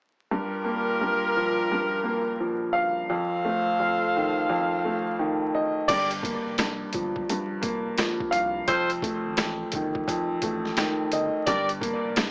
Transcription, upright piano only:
0.31 G2
0.65 A#3
1.01 G2
1.36 F3
1.72 G2
2.03 A#3
2.40 F3
2.73 F5
3.10 F2
3.45 A3
3.80 F2
4.16 D#3
4.49 F2
4.85 A3
5.19 D#3
5.55 D#5
5.90 G2
6.23 A#3
6.59 G2
6.95 F3
7.30 G2
7.62 A#3
7.98 F3
8.31 F5
8.68 F2
9.03 A3
9.38 F2
9.75 D#3
10.08 F2
10.43 A3
10.77 D#3
11.13 D#5
11.48 G2
11.81 A#3
12.18 G2

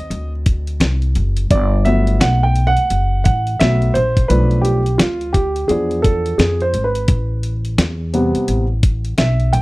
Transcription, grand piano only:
Already playing: F#3 C4 D#4 D#5
1.51 D5
1.85 F#3 A3 B3 E5
2.20 F#5
2.43 G5
2.67 F#5
3.24 F#5
3.60 F#3 A3 B3 E5
3.94 C5
4.28 F3 A3 D4 B4
4.62 G4
4.98 F4
5.33 G4
5.68 F3 B3 D4 G#4
6.02 A4
6.38 G#4
6.62 C5
6.84 B4
8.13 C3 G3 B3
9.18 E5
9.53 G5

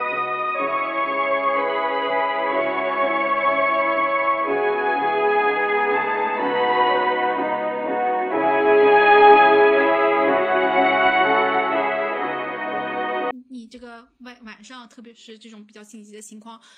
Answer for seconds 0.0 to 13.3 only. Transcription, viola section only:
Already playing: D#5
0.60 C#5
1.57 B4
2.53 C#5
4.47 G#4
5.92 A3
6.41 B4
8.34 G#4
9.80 E4
10.28 F#4
11.74 E4
12.21 D#4

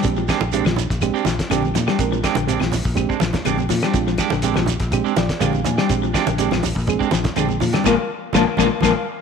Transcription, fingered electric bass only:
0.05 A#1
0.41 A#1
0.66 A#1
0.90 A#1
1.26 A#1
1.50 A#1
1.76 A#2
1.99 A#1
2.37 A#1
2.61 A#1
2.85 A#1
3.21 A#1
3.45 A#1
3.70 A#2
3.94 A#1
4.32 A#1
4.57 A#1
4.80 A#1
5.18 A#1
5.41 A#1
5.67 A#2
5.90 A#1
6.28 A#1
6.53 A#1
6.76 A#1
7.13 A#1
7.37 A#1
7.62 A#2
7.86 A#1
8.35 A#1
8.58 A#1
8.83 A#1

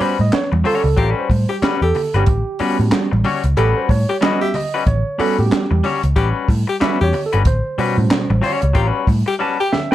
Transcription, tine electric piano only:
Already playing: G3 B3 C#4 F#4
0.01 C5
0.21 D#5
0.34 C#5
0.67 A4
1.19 C5
1.51 G4
1.83 A4
2.16 G4
2.60 G3 B3 C#4 F#4
3.57 A4
3.78 C5
3.90 C#5
4.21 G3 B3 C#4 F#4 D#5
4.42 E5
4.55 D#5
4.87 C#5
5.18 G3 B3 C#4 F#4 A4
5.39 G4
6.80 G3 B3 C#4 F#4 E5
7.04 C#5
7.26 A4
7.47 C5
7.78 B2 G3 C#4 F#4
8.46 C#5
9.41 A5
9.60 G5
9.73 E5
9.91 G5

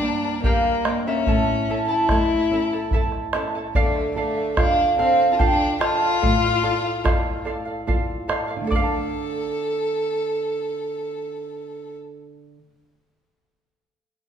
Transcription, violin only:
Already playing: D4
0.44 A#3
1.07 C#4
1.89 E4
3.76 A3
4.16 A3
4.58 D4
4.99 C4
5.33 F4
5.40 D4
5.82 F4
8.70 A4

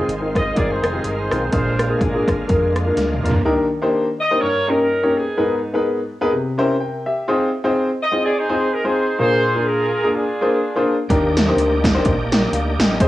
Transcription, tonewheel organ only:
Already playing: D#3 G#3 C4 F4
1.51 D3 A#3
11.09 A#3 D4 D#4 G4
13.00 D#3 G#3 C4 G4

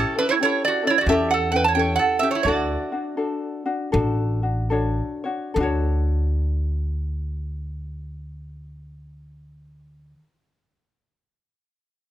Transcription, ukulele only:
Already playing: C#4 E4 G4 A4
0.16 C#4 E4 A4
0.40 C#4 E4 G4 A4
0.83 C#4 E4 A4
1.08 C#4 E4 G4 A4
1.51 C#4 E4 A4
1.75 C#4 E4 G4 A4
2.20 C#4 E4 A4
2.46 D4 F#4 A4
2.92 D4 F#4
3.17 D4 F#4 A4
3.66 D4 F#4
3.92 D4 F#4 A4
4.43 D4 F#4
4.70 D4 F#4 A4 C#5
5.24 D4 F#4 C#5
5.54 D4 A4
5.60 F#4 C#5

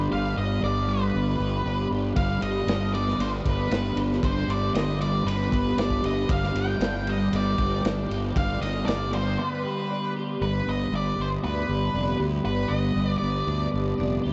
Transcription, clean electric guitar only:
Already playing: G3 B3 D4 G4
0.10 G2
0.61 D4
0.87 G3
1.14 B3
1.38 G4
1.66 D4
1.92 G4
2.17 G2
2.68 D4
2.95 G3
3.20 B3
3.46 G4
3.72 D4
3.98 G4
4.23 G2
4.75 D4
5.02 G3
5.27 B3
5.51 G4
5.77 D4
6.03 G4
6.29 G2
6.82 D4
7.06 G3
7.32 B3
7.59 G4
7.83 D4
8.09 G4
8.35 G2
8.86 D4
9.12 G3
9.39 B3
9.64 G4
9.90 D4
10.17 G4
10.43 G2
10.67 B3
10.92 G3
11.19 B3
11.43 D4
11.68 G3
11.94 D4
12.19 G4
12.45 G2
12.71 B3
12.96 G3
13.21 B3
13.48 D4
13.73 G3
13.98 D4
14.24 G4

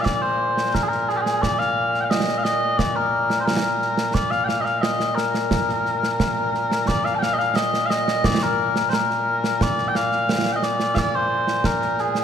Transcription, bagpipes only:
Already playing: A#2
0.01 D5 F5
0.22 C5
0.74 A#4
0.83 G#4
0.89 A#4
1.09 G#4
1.16 G4
1.21 G#4
1.42 D5
1.59 F5
2.01 F5 G5
2.10 D#5
2.38 F5
2.44 D#5
2.78 D5
2.96 A#4
3.40 C5
3.46 A#4
4.14 D5
4.31 F5
4.44 F5 G5
4.61 D#5 F5
4.76 F5
4.81 D#5
5.15 A#4
6.87 D5
7.05 F5
7.15 G5 A5
7.23 F5
7.33 D#5
7.38 F5
7.49 F5
7.56 D#5
7.86 F5
7.90 D#5
8.25 D5
8.43 A#4
8.90 C5
8.94 A#4
9.63 D5
9.88 G5
9.96 F5
10.52 D#5 G5
10.64 D5
10.95 D5 F5
11.15 C5
11.66 A#4
12.00 G#4

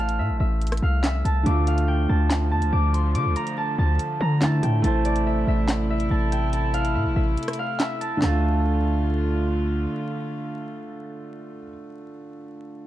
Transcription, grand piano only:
Already playing: A3 E4 C5
1.43 D3 A3
1.48 F4
4.41 D3 A3 E4
4.82 A3 E4
4.87 C5
8.17 D3
8.22 A3
8.27 F4

